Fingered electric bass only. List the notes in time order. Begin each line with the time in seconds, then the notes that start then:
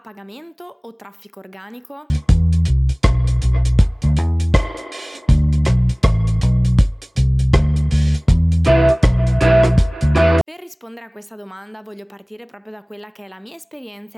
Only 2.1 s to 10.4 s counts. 2.30 E2
2.68 C2
3.05 B1
3.43 B1
4.04 D2
4.18 E2
5.30 D2
5.68 B1
6.04 A1
6.43 B1
7.17 C2
7.54 D2
7.92 D2
8.29 E2
8.67 C2
9.04 B1
9.42 B1
10.02 D2
10.17 E2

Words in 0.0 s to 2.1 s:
pagamento o traffico organico.